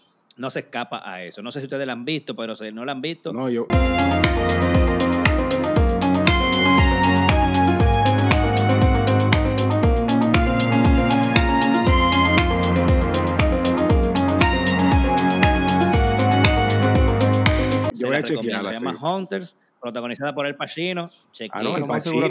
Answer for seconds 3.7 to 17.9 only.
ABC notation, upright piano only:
X:1
M:4/4
L:1/16
Q:1/4=118
K:Gblyd
V:1 name="Upright piano"
C2 D E F B,2 C C B, C2 E C C E | B,2 D E F C2 D D C D2 E D D F | B,2 C D E B,2 C C B, C2 E C C E | B,2 D E F C2 D D C D2 F D D F |
C2 D E F B,2 C C B, C2 E C C E | B,2 D E F C2 D D C D2 E D D F | B,2 C D E B,2 C C B, C2 E C C E |]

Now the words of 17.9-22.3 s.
yo voy a chequearla. Se llama Hunters, protagonizada por El Pacino. Ah, no, el Pacino.